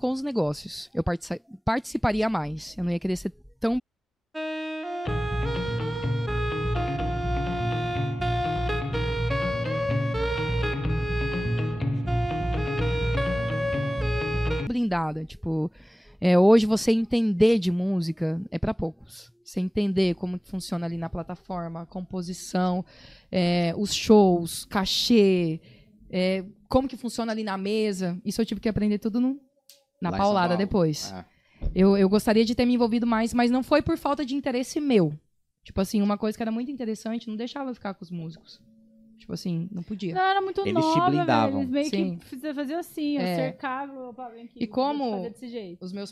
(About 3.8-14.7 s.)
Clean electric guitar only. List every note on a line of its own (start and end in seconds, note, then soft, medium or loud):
5.07 5.19 D#3 medium
5.43 5.49 C#3 medium
5.56 5.68 F3 medium
5.80 5.92 D#3 medium
6.04 6.16 C#3 medium
6.52 6.64 D#3 medium
6.76 6.83 D#3 medium
6.88 6.94 C#3 medium
7.00 7.12 D#3 medium
7.37 7.43 C#3 medium
7.47 7.59 F3 medium
7.72 7.85 D#3 medium
7.97 8.09 C#3 medium
8.45 8.58 D#3 medium
8.69 8.75 D#3 medium
8.82 8.88 C#3 medium
8.94 9.06 D#3 medium
9.31 9.36 C#3 medium
9.42 9.54 F3 medium
9.66 9.78 D#3 medium
9.91 10.03 C#3 medium
10.38 10.50 D#3 medium
10.63 10.69 D#3 medium
10.73 10.80 C#3 medium
10.85 10.97 D#3 medium
11.21 11.27 C#3 medium
11.34 11.46 F3 medium
11.59 11.71 D#3 medium
11.81 11.94 C#3 medium
12.31 12.43 D#3 medium
12.54 12.61 D#3 medium
12.67 12.73 C#3 medium
12.79 12.91 D#3 medium
13.15 13.21 C#3 medium
13.26 13.39 F3 medium
13.50 13.63 D#3 medium
13.74 13.87 C#3 medium
14.21 14.34 D#3 medium
14.47 14.53 D#3 medium
14.60 14.66 C#3 medium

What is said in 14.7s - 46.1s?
blindada. Tipo, é, hoje você entender de música é pra poucos. Você entender como que funciona ali na plataforma, a composição, é, os shows, cachê, é, como que funciona ali na mesa. Isso eu tive que aprender tudo no- na Lá paulada depois. Ah, Eu, eu gostaria de ter me envolvido mais, mas não foi por falta de interesse meu. Tipo assim, uma coisa que era muito interessante, não deixava eu ficar com os músicos. Tipo assim, não podia. Não, era muito Eles te nova, blindavam. velho. Eles meio Sim. que faziam assim, É. cercavam, opa, vem aqui, E como- te. Os meus